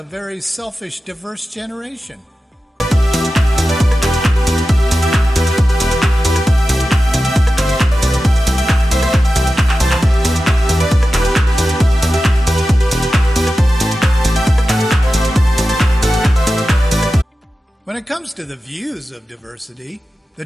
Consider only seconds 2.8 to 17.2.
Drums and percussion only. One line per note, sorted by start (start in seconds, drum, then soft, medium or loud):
2.80 cross-stick medium
2.80 closed hi-hat medium
2.80 shaker soft
2.91 kick loud
2.91 closed hi-hat soft
2.91 ride medium
2.91 shaker soft
3.02 closed hi-hat soft
3.14 open hi-hat loud
3.14 ride medium
3.14 shaker medium
3.25 closed hi-hat medium
3.25 shaker soft
3.36 kick loud
3.36 clap loud
3.36 closed hi-hat soft
3.36 ride medium
3.36 shaker soft
3.47 closed hi-hat soft
3.58 open hi-hat loud
3.58 ride medium
3.58 shaker medium
3.69 closed hi-hat medium
3.69 shaker soft
3.80 kick loud
3.80 closed hi-hat soft
3.80 ride medium
3.80 shaker soft
3.91 cross-stick medium
3.91 closed hi-hat soft
3.91 shaker soft
4.03 clap medium
4.03 open hi-hat loud
4.03 ride medium
4.03 shaker medium
4.14 closed hi-hat soft
4.14 shaker soft
4.25 kick loud
4.25 clap loud
4.25 closed hi-hat medium
4.25 ride medium
4.25 shaker soft
4.36 closed hi-hat soft
4.47 open hi-hat loud
4.47 ride medium
4.47 shaker medium
4.58 closed hi-hat medium
4.58 shaker soft
4.69 kick loud
4.69 closed hi-hat medium
4.69 ride medium
4.69 shaker soft
4.80 closed hi-hat soft
4.91 open hi-hat loud
4.91 ride medium
4.91 shaker medium
5.02 closed hi-hat medium
5.02 shaker soft
5.14 kick loud
5.14 clap loud
5.14 closed hi-hat medium
5.14 ride medium
5.14 shaker soft
5.25 closed hi-hat soft
5.36 open hi-hat loud
5.36 ride medium
5.36 shaker medium
5.47 closed hi-hat medium
5.47 shaker soft
5.58 kick loud
5.58 closed hi-hat medium
5.58 ride medium
5.58 shaker soft
5.69 closed hi-hat soft
5.69 shaker soft
5.80 open hi-hat loud
5.80 ride medium
5.80 shaker medium
5.91 closed hi-hat medium
5.91 shaker soft
6.02 kick loud
6.02 clap loud
6.02 closed hi-hat medium
6.02 ride medium
6.02 shaker soft
6.14 closed hi-hat soft
6.25 open hi-hat loud
6.25 ride medium
6.25 shaker medium
6.36 cross-stick medium
6.36 closed hi-hat medium
6.36 shaker soft
6.47 kick loud
6.47 closed hi-hat medium
6.47 ride medium
6.47 shaker soft
6.58 closed hi-hat soft
6.69 open hi-hat loud
6.69 ride medium
6.69 shaker medium
6.80 closed hi-hat medium
6.80 shaker soft
6.91 kick loud
6.91 clap loud
6.91 closed hi-hat medium
6.91 ride medium
6.91 shaker soft
7.03 closed hi-hat soft
7.14 open hi-hat loud
7.14 ride medium
7.14 shaker medium
7.25 closed hi-hat medium
7.25 shaker soft
7.36 kick loud
7.36 closed hi-hat medium
7.36 ride medium
7.36 shaker soft
7.47 cross-stick medium
7.47 closed hi-hat soft
7.47 shaker soft
7.58 clap medium
7.58 open hi-hat loud
7.58 ride medium
7.58 shaker medium
7.69 closed hi-hat medium
7.69 shaker soft
7.80 kick loud
7.80 clap loud
7.80 closed hi-hat medium
7.80 ride medium
7.80 shaker soft
7.91 closed hi-hat soft
8.03 open hi-hat loud
8.03 ride medium
8.03 shaker medium
8.14 closed hi-hat medium
8.14 shaker soft
8.25 kick loud
8.25 closed hi-hat medium
8.25 ride medium
8.25 shaker soft
8.36 closed hi-hat soft
8.36 shaker soft
8.47 open hi-hat loud
8.47 ride medium
8.47 shaker medium
8.58 closed hi-hat medium
8.58 shaker soft
8.69 kick loud
8.69 clap loud
8.69 closed hi-hat medium
8.69 ride medium
8.69 shaker soft
8.80 closed hi-hat soft
8.91 open hi-hat loud
8.91 ride medium
8.91 shaker medium
9.03 cross-stick medium
9.03 closed hi-hat medium
9.03 shaker soft
9.14 kick loud
9.14 clap medium
9.14 closed hi-hat medium
9.14 ride medium
9.14 shaker soft
9.25 closed hi-hat soft
9.25 shaker soft
9.36 open hi-hat loud
9.36 ride medium
9.36 shaker medium
9.47 closed hi-hat medium
9.47 shaker soft
9.58 kick loud
9.58 clap loud
9.58 closed hi-hat medium
9.58 ride medium
9.58 shaker soft
9.69 clap medium
9.69 closed hi-hat soft
9.80 open hi-hat loud
9.80 ride medium
9.80 shaker medium
9.91 clap loud
9.91 closed hi-hat medium
9.91 shaker soft
10.03 kick loud
10.03 closed hi-hat medium
10.03 ride medium
10.03 shaker soft
10.14 closed hi-hat soft
10.25 open hi-hat loud
10.25 ride medium
10.25 shaker medium
10.36 closed hi-hat medium
10.36 shaker soft
10.47 kick loud
10.47 clap loud
10.47 closed hi-hat medium
10.47 ride medium
10.47 shaker soft
10.58 closed hi-hat soft
10.69 open hi-hat loud
10.69 ride medium
10.69 shaker medium
10.80 closed hi-hat medium
10.80 shaker soft
10.91 kick loud
10.91 closed hi-hat medium
10.91 ride medium
10.91 shaker soft
11.03 cross-stick medium
11.03 closed hi-hat soft
11.03 shaker soft
11.14 clap medium
11.14 open hi-hat loud
11.14 ride medium
11.14 shaker medium
11.25 closed hi-hat medium
11.25 shaker soft
11.36 kick loud
11.36 clap loud
11.36 closed hi-hat medium
11.36 ride medium
11.36 shaker soft
11.47 closed hi-hat soft
11.58 open hi-hat loud
11.58 ride medium
11.58 shaker medium
11.69 closed hi-hat medium
11.69 shaker soft
11.80 kick loud
11.80 closed hi-hat medium
11.80 ride medium
11.80 shaker soft
11.91 closed hi-hat soft
12.03 open hi-hat loud
12.03 ride medium
12.03 shaker medium
12.14 closed hi-hat medium
12.14 shaker soft
12.25 kick loud
12.25 clap loud
12.25 closed hi-hat medium
12.25 ride medium
12.25 shaker soft
12.36 closed hi-hat soft
12.47 open hi-hat loud
12.47 ride medium
12.47 shaker medium
12.58 closed hi-hat medium
12.58 shaker soft
12.69 kick loud
12.69 closed hi-hat soft
12.69 ride medium
12.69 shaker soft
12.80 closed hi-hat soft
12.80 shaker soft
12.91 open hi-hat loud
12.91 ride medium
12.91 shaker medium
13.03 closed hi-hat soft
13.03 shaker soft
13.14 kick loud
13.14 clap loud
13.14 closed hi-hat medium
13.14 ride medium
13.14 shaker soft
13.25 closed hi-hat soft
13.36 open hi-hat loud
13.36 ride medium
13.36 shaker medium
13.47 cross-stick medium
13.47 closed hi-hat medium
13.47 shaker soft
13.58 kick loud
13.58 closed hi-hat medium
13.58 ride medium
13.58 shaker soft
13.69 closed hi-hat soft
13.80 open hi-hat loud
13.80 ride medium
13.80 shaker medium
13.91 closed hi-hat medium
13.91 shaker soft
14.03 kick loud
14.03 clap loud
14.03 closed hi-hat soft
14.03 ride medium
14.03 shaker soft
14.14 closed hi-hat soft
14.25 open hi-hat loud
14.25 ride medium
14.25 shaker medium
14.36 closed hi-hat medium
14.36 shaker soft
14.47 kick loud
14.47 closed hi-hat medium
14.47 ride medium
14.47 shaker soft
14.58 cross-stick medium
14.58 closed hi-hat soft
14.58 shaker soft
14.69 clap medium
14.69 open hi-hat loud
14.69 ride medium
14.69 shaker medium
14.80 closed hi-hat medium
14.80 shaker soft
14.91 kick loud
14.91 clap loud
14.91 closed hi-hat medium
14.91 ride medium
14.91 shaker soft
15.03 closed hi-hat soft
15.14 open hi-hat loud
15.14 ride medium
15.14 shaker medium
15.25 closed hi-hat medium
15.25 shaker soft
15.36 kick loud
15.36 closed hi-hat soft
15.36 ride medium
15.36 shaker soft
15.47 closed hi-hat soft
15.58 open hi-hat loud
15.58 ride medium
15.58 shaker medium
15.69 closed hi-hat medium
15.69 shaker soft
15.80 kick loud
15.80 clap loud
15.80 closed hi-hat soft
15.80 ride medium
15.80 shaker soft
15.91 closed hi-hat soft
16.03 open hi-hat loud
16.03 ride medium
16.03 shaker medium
16.14 closed hi-hat medium
16.14 shaker soft
16.25 kick loud
16.25 clap medium
16.25 closed hi-hat soft
16.25 ride medium
16.25 shaker soft
16.36 closed hi-hat soft
16.36 shaker soft
16.47 open hi-hat loud
16.47 ride medium
16.47 shaker medium
16.58 closed hi-hat soft
16.58 shaker soft
16.69 kick loud
16.69 clap loud
16.69 closed hi-hat medium
16.69 ride medium
16.69 shaker soft
16.80 closed hi-hat soft
16.91 open hi-hat loud
16.91 ride medium
16.91 shaker medium
17.03 cross-stick medium
17.03 closed hi-hat medium
17.03 shaker soft
17.14 kick loud
17.14 closed hi-hat soft
17.14 ride medium
17.14 shaker soft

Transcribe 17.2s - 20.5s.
When it comes to the views of diversity, the